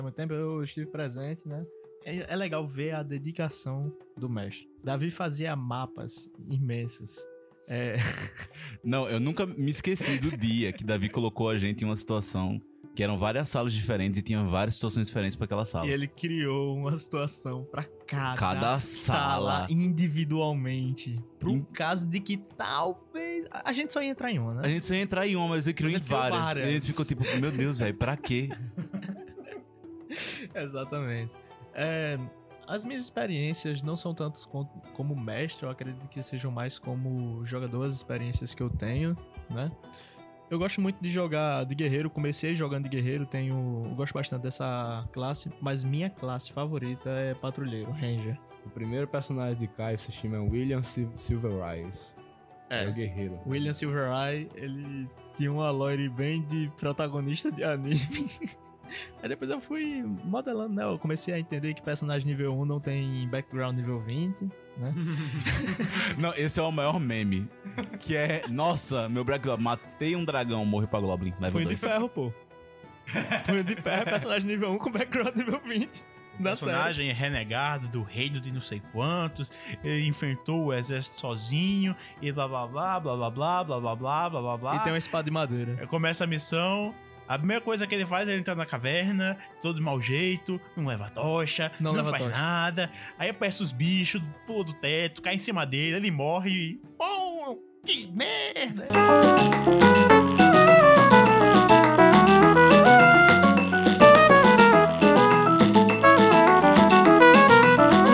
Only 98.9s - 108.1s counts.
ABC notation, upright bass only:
X:1
M:4/4
L:1/8
Q:1/4=207
K:Emix
V:1 name="Upright bass" clef=bass
G,,,3 C,,3 F,,2- | F,,3 C,,3 B,,,2- | B,,,3 B,,3 E,,2- | E,,3 C,,3 F,,2- |
F,,3 B,,,3 E,,2- | E,,3 B,,,3 A,,,2- | A,,,3 E,,3 E,,2- | E,,3 B,,,3 E,,2 |]